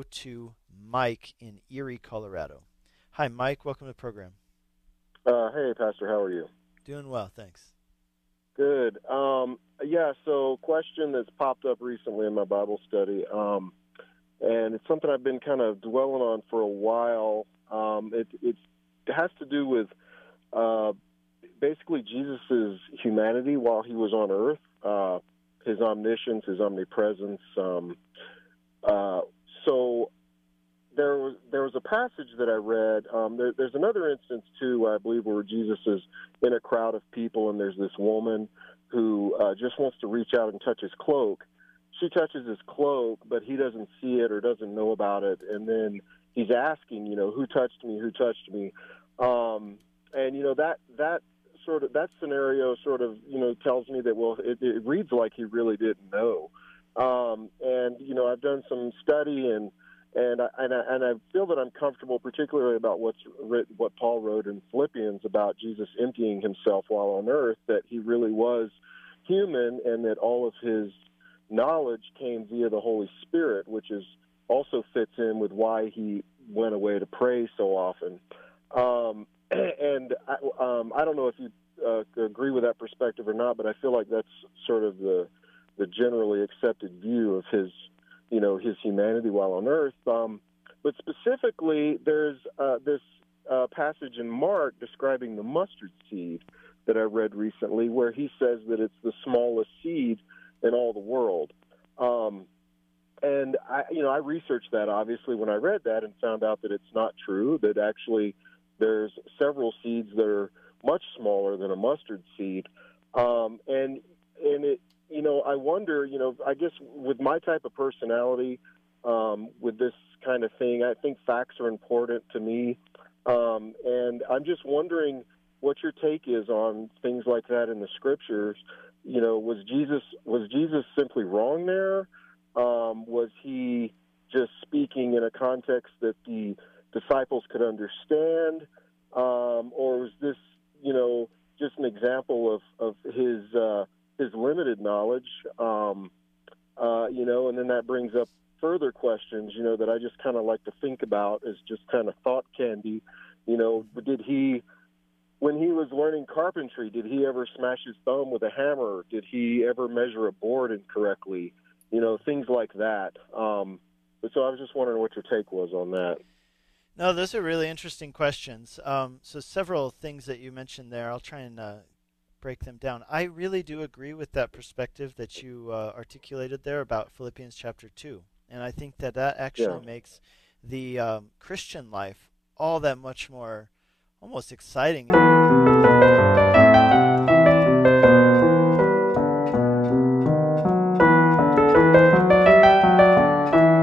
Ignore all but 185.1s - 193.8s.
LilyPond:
<<
  \new Staff \with { instrumentName = "Grand piano" } { \time 4/4 \key e \minor \tempo 4 = 82 b'8. a'16 b'16 c''8 d''16 e''16 g''16 fis''8 e''16 d''8 c''16 | c''4 b'2~ b'8 r8 | b'8. a'16 b'16 c''8 d''16 e''16 g''8 d''8. e''8 | }
  \new Staff \with { instrumentName = "Grand piano" } { \clef bass \time 4/4 \key e \minor << { b2 c'2 | b2 b2 | b1 | } \\ { e8 c8 b,8 g,8 a,8 c8 e8 c8 | b,8 e8 g8 d8 b,8 c8 dis8 fis8 | e8 d8 e8 fis8 g8 fis8 d8 e8 | } >> }
>>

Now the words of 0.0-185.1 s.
to Mike in Erie, Colorado. Hi, Mike. Welcome to the program. Uh, hey, Pastor, how are you? Doing well, thanks. Good. Um, yeah, so question that's popped up recently in my Bible study, um, and it's something I've been kind of dwelling on for a while. Um, it, it has to do with uh, basically Jesus' humanity while he was on earth, uh, his omniscience, his omnipresence. Um, uh, so there was there was a passage that I read. Um, there, there's another instance too, I believe, where Jesus is in a crowd of people, and there's this woman who uh, just wants to reach out and touch his cloak. She touches his cloak, but he doesn't see it or doesn't know about it, and then he's asking, you know, who touched me? Who touched me? Um, and you know that that sort of that scenario sort of you know tells me that well, it, it reads like he really didn't know. Um, and you know, I've done some study and and I, and I and I feel that I'm comfortable, particularly about what's writ, what Paul wrote in Philippians about Jesus emptying himself while on earth, that he really was human, and that all of his knowledge came via the Holy Spirit, which is also fits in with why he went away to pray so often. Um, and I, um, I don't know if you uh, agree with that perspective or not, but I feel like that's sort of the the generally accepted view of his you know his humanity while on earth. Um, but specifically, there's uh, this uh, passage in Mark describing the mustard seed that I read recently, where he says that it's the smallest seed in all the world. Um, and I, you know, I researched that obviously when I read that and found out that it's not true. That actually there's several seeds that are much smaller than a mustard seed, um, and and it, you know, I wonder, you know, I guess with my type of personality, um, with this kind of thing, I think facts are important to me, um, and I'm just wondering what your take is on things like that in the scriptures. You know, was Jesus was Jesus simply wrong there? Um, was he just speaking in a context that the disciples could understand, um, or was this, you know, just an example of of his uh, his limited knowledge? Um, uh, you know, and then that brings up further questions, you know, that I just kind of like to think about as just kind of thought candy. You know, did he when he was learning carpentry, did he ever smash his thumb with a hammer? Did he ever measure a board incorrectly? You know, things like that. Um, so I was just wondering what your take was on that. No, those are really interesting questions. Um, so several things that you mentioned there. I'll try and uh, break them down. I really do agree with that perspective that you uh, articulated there about Philippians chapter two, and I think that that actually yeah. makes the um, Christian life all that much more almost exciting